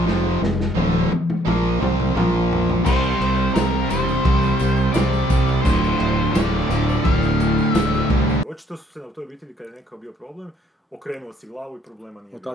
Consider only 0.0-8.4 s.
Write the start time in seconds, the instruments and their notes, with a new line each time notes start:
0.05 fingered electric bass F1, distorted electric guitar F2 C3 F3, snare
0.41 fingered electric bass F1, distorted electric guitar F2 C3, snare
0.60 snare
0.76 fingered electric bass D1, distorted electric guitar D2 A2 D3, high tom
1.11 muted overdriven electric guitar stroke, muted distorted electric guitar stroke, muted fingered electric bass stroke, high tom
1.30 mid tom
1.47 fingered electric bass A#1, distorted electric guitar A#2 F3 A#3, mid tom
1.80 fingered electric bass C2, distorted electric guitar C3 G3 C4, mid tom
2.00 mid tom
2.16 fingered electric bass A#1, distorted electric guitar A#2 F3 A#3, mid tom
2.53 floor tom
2.69 floor tom
2.85 fingered electric bass C2, distorted electric guitar C3 G3 C4, overdriven electric guitar E4 G4 C5, lead electric guitar C5, kick, crash, tambourine
3.04 tambourine
3.21 fingered electric bass C2, crash
3.54 fingered electric bass C2, distorted electric guitar C3 G3 C4, lead electric guitar A#4, snare, tambourine, crash
3.90 fingered electric bass E1, distorted electric guitar C3 G3 C4, lead electric guitar C5, tambourine, crash
4.09 tambourine
4.25 fingered electric bass C2, distorted electric guitar C3 G3 C4, kick, crash
4.43 tambourine
4.59 fingered electric bass C2, tambourine, crash
4.76 tambourine
4.93 fingered electric bass C2, distorted electric guitar C3 G3 C4, lead electric guitar D5, snare, tambourine, crash
5.13 tambourine
5.30 fingered electric bass C2, distorted electric guitar C3 G3 C4, kick, tambourine, crash
5.48 tambourine
5.62 fingered electric bass D1, distorted electric guitar D2 A2 D3, lead electric guitar C5, kick, tambourine, crash
5.67 overdriven electric guitar A3 C4 F4
5.84 tambourine
6.00 fingered electric bass D1, crash
6.33 fingered electric bass D1, distorted electric guitar D2 A2 D3, lead electric guitar D5, snare, tambourine, crash
6.69 fingered electric bass D1, distorted electric guitar D2 A2 D3, tambourine, crash
6.89 tambourine
7.04 fingered electric bass D1, distorted electric guitar D2 A2 D3, lead electric guitar F5, kick, crash
7.23 tambourine
7.40 tambourine, crash
7.59 tambourine
7.72 fingered electric bass D1, distorted electric guitar D2 A2 D3, lead electric guitar E5, snare, tambourine, crash
7.94 tambourine
8.09 fingered electric bass C2, distorted electric guitar D2 A2 D3, kick, crash
8.29 tambourine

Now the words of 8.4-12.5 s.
Očito su se na toj obitelji kad je nekako bio problem, okrenuo si glavu i problema nije O bilo.